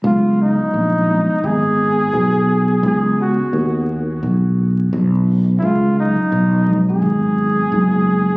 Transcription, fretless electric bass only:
X:1
M:4/4
L:1/16
Q:"Swing 16ths" 1/4=86
K:Dbmix
V:1 name="Fretless electric bass" clef=bass
D,,3 z B,,,3 z A,,,4 C,,4 | D,,3 z E,,4 C,,4 C,,4 | D,,3 z C,,4 A,,,4 G,,,4 |]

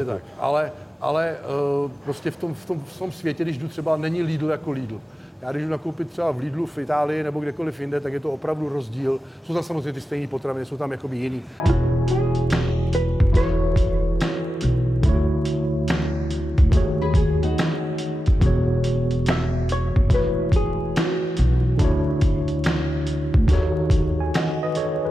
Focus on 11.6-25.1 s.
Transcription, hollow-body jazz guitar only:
X:1
M:4/4
L:1/16
Q:"Swing 16ths" 1/4=71
K:E
V:1 name="Hollow-body jazz guitar"
F2 G4 B2 c6 z2 | z16 | z4 e2 c2 B2 G2 F3 z | z16 |]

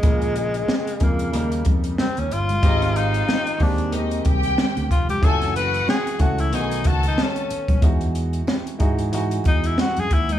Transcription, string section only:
X:1
M:4/4
L:1/8
Q:"Swing 16ths" 1/4=92
K:E
V:1 name="String section"
z8 | [Dd] [=F=f]2 z [Dd] [=G=g]2 z | [Ag] [Ff]2 z [Gg] [Aa]2 z | z8 |]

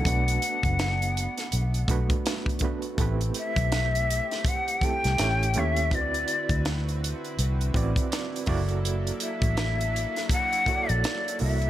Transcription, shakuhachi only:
X:1
M:4/4
L:1/16
Q:"Swing 16ths" 1/4=82
K:Ador
V:1 name="Shakuhachi"
f8- f3 z4 z | z2 e6 f2 g4 e2 | d4 z12 | z2 e6 f3 d3 e2 |]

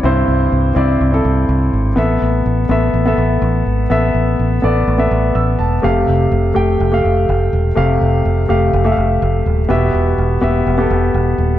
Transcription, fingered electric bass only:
X:1
M:4/4
L:1/8
Q:1/4=124
K:Am
V:1 name="Fingered electric bass" clef=bass
C,, C,, C,, C,, C,, C,, C,, _A,,, | A,,, A,,, A,,, A,,, A,,, A,,, A,,, _A,,, | A,,, A,,, A,,, A,,, A,,, A,,, A,,, E,,, | F,,, F,,, F,,, F,,, F,,, F,,, F,,, E,,, |
F,,, F,,, F,,, F,,, F,,, F,,, F,,, _E,,, | E,,, E,,, E,,, E,,, E,,, E,,, E,,, _E,,, |]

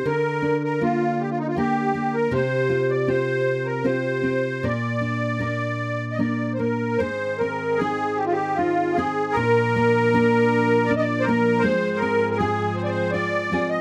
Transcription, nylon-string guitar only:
X:1
M:3/4
L:1/8
Q:1/4=79
K:Bbmix
V:1 name="Nylon-string guitar"
[D,B] D [B,DB]2 [B,DB] B, | [C,G] F [CFG]2 [CFG] C | [B,,B] D [B,DB]2 [B,DB] B, | A,, C [CEA]2 E [CEA] |
B,, B, [B,DB]2 D [B,DB] | A, C [CFA]2 F [CFA] |]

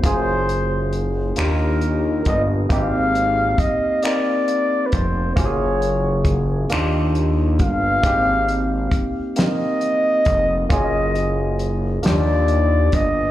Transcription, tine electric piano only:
X:1
M:6/8
L:1/8
Q:3/8=45
K:Ablyd
V:1 name="Tine electric piano"
[B,_DFA]2 z [B,=DFG]2 z | [B,CEG]2 z [B,CEB]2 z | [B,_DFGA]2 z [B,=DFG]2 z | [B,CEG]2 z [B,CEB]2 z |
[B,_DFA]2 z [B,=DFG]2 z |]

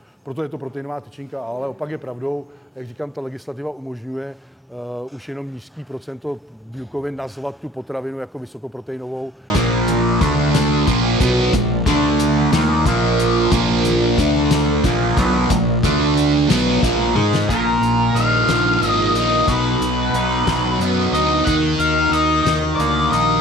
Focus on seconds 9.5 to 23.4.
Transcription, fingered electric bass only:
X:1
M:6/8
L:1/8
Q:3/8=60
K:none
V:1 name="Fingered electric bass" clef=bass
_B,,,2 D,,2 B,,, _C,, | _B,,, D,,2 _E,, B,,,2 | _B,,,2 D,,2 B,,, _C,, | _B,,, D,,2 _C,, B,,, _A,, |
_B,,, B,,, B,,, B,,, _A,,, B,,, | B,,, B,,, B,,, B,,, ^F,, D,, | _E,, E,, E,, E,, D,, _B,,, |]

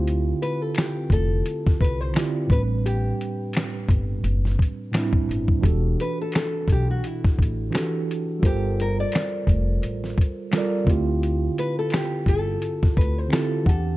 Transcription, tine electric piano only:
X:1
M:4/4
L:1/8
Q:"Swing 16ths" 1/4=86
K:Ddor
V:1 name="Tine electric piano"
[D,CEFG]2 z4 [D,CEFG] [A,,G,B,CDB]- | [A,,G,B,CDB]2 z4 [A,,G,CDE] z | [E,D^FGA]3 z3 [E,DFGA] z | [G,FA_Bc]3 z3 [G,FABd] [D,CEFG]- |
[D,CEFG]2 z4 [D,CEFG] [E,DGA^f] |]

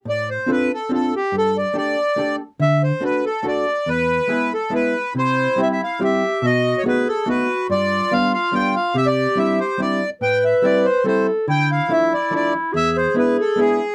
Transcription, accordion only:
X:1
M:3/4
L:1/16
Q:1/4=142
K:Ddor
V:1 name="Accordion"
d2 c2 B2 A2 A2 G2 | A2 d2 d6 z2 | e2 c2 B2 A2 d4 | B6 A2 B4 |
c4 e/2 z/2 e f2 e4 | ^d3- d/2 ^c/2 B2 A2 B4 | d4 f2 f2 g2 f2 | e d3 e2 c2 d3 z |
g2 e2 d2 c2 c2 z2 | g2 f2 e2 d2 d2 z2 | e2 c2 B2 A2 ^G4 |]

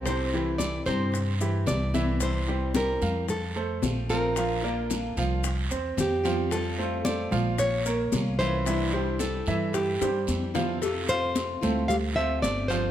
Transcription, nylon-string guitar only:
X:1
M:4/4
L:1/8
Q:1/4=112
K:F
V:1 name="Nylon-string guitar"
c2 d c3 d2 | c2 B2 A3 B- | B3 z3 G2 | A2 d2 _d3 c- |
c2 A2 G3 z | A c3 f e d c |]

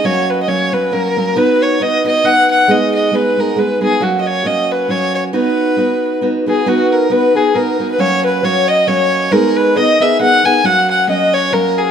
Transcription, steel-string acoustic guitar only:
X:1
M:3/4
L:1/8
Q:"Swing" 1/4=136
K:B
V:1 name="Steel-string acoustic guitar"
[F,A,CF]2 [F,A,CF] [F,A,CF] [F,A,CF] [F,A,CF] | [B,DFB]2 [B,DFB] [B,DFB] [B,DFB]2 | [G,B,DG]2 [G,B,DG] [G,B,DG] [G,B,DG] [G,B,DG] | [F,A,CF]2 [F,A,CF]2 [F,A,CF]2 |
[B,DFB]2 [B,DFB]2 [B,DFB] [B,DFB] | [B,DFB]2 [B,DFB] [B,DFB] [B,DFB] [B,DFB] | [F,A,CF]2 [F,A,CF]2 [F,A,CF]2 | [G,B,DGA]2 [B,DGA] [B,DGA] [B,DGA] [B,DGA] |
[F,A,CF]2 [F,A,CF]2 [F,A,CF]2 |]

